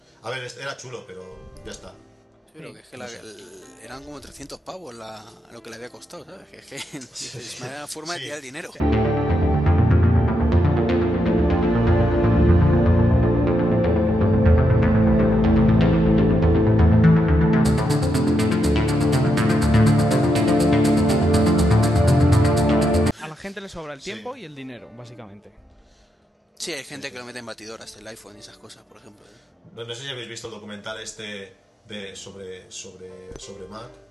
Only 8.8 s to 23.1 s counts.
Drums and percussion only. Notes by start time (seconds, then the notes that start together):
17.65 shaker
17.78 shaker
17.90 high conga, shaker
18.02 shaker
18.15 shaker
18.27 high conga, shaker
18.39 shaker
18.51 shaker
18.64 high conga, shaker
18.88 shaker
19.01 high conga, shaker
19.13 shaker
19.37 high conga, shaker
19.50 shaker
19.62 shaker
19.74 high conga, shaker
19.86 shaker
19.99 shaker
20.11 high conga, shaker
20.23 shaker
20.36 shaker
20.48 high conga, shaker
20.60 shaker
20.85 high conga, shaker
20.97 shaker
21.09 shaker
21.22 high conga
21.34 shaker
21.46 shaker
21.59 high conga, shaker
21.71 shaker
21.83 shaker
21.95 high conga, shaker
22.08 shaker
22.20 shaker
22.32 high conga, shaker
22.45 shaker
22.57 shaker
22.69 high conga
22.82 shaker
22.94 shaker
23.06 high conga, shaker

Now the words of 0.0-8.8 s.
A ver, era chulo, pero ya está. Pero que es que la- el- eran como 300 pavos la, lo que le había costado, ¿sabes? Que es que es una forma de tirar el dinero.